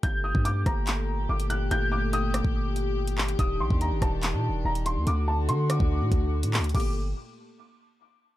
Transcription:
<<
  \new Staff \with { instrumentName = "Upright piano" } { \time 4/4 \key g \minor \tempo 4 = 143 g'''8 ees'''8 d'''8 bes''4. d'''8 fis'''8 | g'''8 d'''8 ees'''8 d'''2~ d'''8 | ees'''8 c'''8 bes''8 a''4. bes''8 c'''8 | d'''8 a''8 c'''8 d'''2~ d'''8 |
d'''8 r2. r8 | }
  \new Staff \with { instrumentName = "String section" } { \time 4/4 \key g \minor << { g'1~ | g'1~ | g'1 | fis'1 |
<bes, a g'>8 r2. r8 | } \\ { <bes, a>1~ | <bes, a>1 | <ees d'>1 | <d a>1 |
r1 | } >> }
  \new Staff \with { instrumentName = "808-style bass" } { \clef bass \time 4/4 \key g \minor g,,8. g,8. g,,4. g,,4 | g,,4.~ g,,16 g,,2~ g,,16 | ees,,8 bes,,16 ees,8 g,,16 ees,,8. bes,16. ees,,16. ees,,8. ees,16 | d,4 d8. d,8 a,16 d,8. a,16. d,16. |
g,,4 r2. | }
  \new DrumStaff \with { instrumentName = "Drums" } \drummode { \time 4/4 <hh bd>8. bd16 hh8 <hh bd ss>8 <hc hh>4 r16 hh16 hh8 | hh4 hh8 <hh ss>16 bd16 r8 hh8 r16 hh16 hc16 hh16 | <hh bd>8. bd16 hh8 <hh bd ss>8 <hc hh>4 r16 hh16 hh8 | hh4 hh8 <hh ss>16 bd16 r8 <hh bd>8 r16 hh16 <hc hho>16 hh32 hh32 |
<cymc hh bd>32 hh8. r32 r4 r4 r4 | }
>>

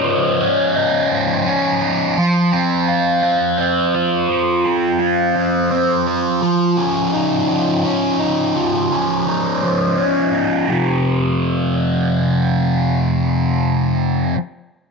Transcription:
\new Staff \with { instrumentName = "Distorted electric guitar" } { \time 6/8 \key des \lydian \tempo 4. = 56 <f des' ees'>8 des'8 ees'8 f8 des'8 ees'8 | f8 c'8 f'8 f8 c'8 f'8 | f8 c'8 f'8 f8 c'8 f'8 | f8 des'8 ees'8 f8 des'8 ees'8 |
f8 des'8 ees'8 f8 des'8 ees'8 | <f, c f>2.~ | <f, c f>2. | }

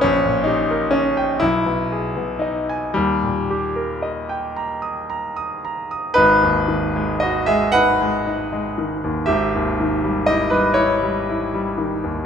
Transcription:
<<
  \new Staff \with { instrumentName = "Grand piano" } { \time 12/8 \key gis \minor \tempo 4. = 39 cis'8 dis'8 cis'8 e'4 dis'8 g2~ g8 r8 | <dis' b'>4 <fis' dis''>16 <gis' e''>16 <b' fis''>4. <g' e''>4 <g' dis''>16 <dis' b'>16 <e' cis''>4. | }
  \new Staff \with { instrumentName = "Grand piano" } { \clef bass \time 12/8 \key gis \minor ais,,16 ais,16 g'16 ais'16 dis''16 g''16 b,,16 b,16 gis'16 b,16 dis''16 gis''16 dis,16 ais,16 g'16 ais'16 dis''16 g''16 ais''16 dis'''16 ais''16 dis'''16 ais''16 dis'''16 | gis,,16 dis,16 dis16 gis16 dis'16 gis16 dis'16 gis16 dis'16 gis16 dis16 dis,16 gis,,16 dis,16 dis16 g16 e'16 g8 g16 e'16 g16 dis16 dis,16 | }
>>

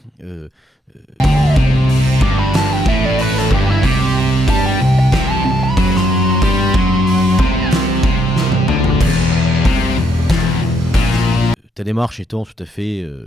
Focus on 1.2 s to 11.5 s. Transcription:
<<
  \new Staff \with { instrumentName = "Lead electric guitar" } { \time 4/4 \key c \lydian \tempo 4 = 93 g''8 r4 d'''16 b''16 a''16 g''16 e''16 d''16 b'16 a'16 g'16 e'16 | g'8 r8 a''16 g''8 g''8 a''8 b''8 c'''8. | c'''2 r2 | r1 | }
  \new Staff \with { instrumentName = "Distorted electric guitar" } { \clef bass \time 4/4 \key c \lydian d8 c4 g,4 a,4 g,8 | c4 g8 c8 c8 c8 fis4 | g8 fis4 c4 c4 d8 | e,4 c8 e,8 e,8 e,8 ais,4 | }
  \new Staff \with { instrumentName = "Distorted electric guitar" } { \clef bass \time 4/4 \key c \lydian d8 c4 g,4 a,4 g,8 | c4 g8 c8 c8 c8 fis4 | g8 fis4 c4 c4 d8 | r1 | }
  \new Staff \with { instrumentName = "Distorted electric guitar" } { \clef bass \time 4/4 \key c \lydian d8 c4 g,4 a,4 g,8 | c4 g8 c8 c8 c8 fis4 | g8 fis4 c4 c4 d8 | e,4 c8 e,8 e,8 e,8 ais,4 | }
  \new Staff \with { instrumentName = "Picked electric bass" } { \clef bass \time 4/4 \key c \lydian d,8 c,4 g,,4 a,,4 g,,8 | c,4 g,8 c,8 c,8 c,8 fis,4 | g,8 fis,4 c,4 c,4 d,8 | e,,4 c,8 e,,8 e,,8 e,,8 ais,,4 | }
  \new DrumStaff \with { instrumentName = "Drums" } \drummode { \time 4/4 <hho bd>8 bd8 hho8 bd8 <hho sn>8 bd8 hho16 sn16 bd8 | <hho bd>4 <hho bd>4 <hho bd sn>4 <hho bd>16 sn8. | <hho bd>8 bd8 hho8 bd8 <hho sn>8 bd8 sn16 tommh16 toml16 tomfh16 | <cymc bd>4 <hho bd>4 <hho bd sn>4 <hho bd>16 sn8. | }
>>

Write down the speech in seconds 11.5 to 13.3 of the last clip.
ta démarche étant tout à fait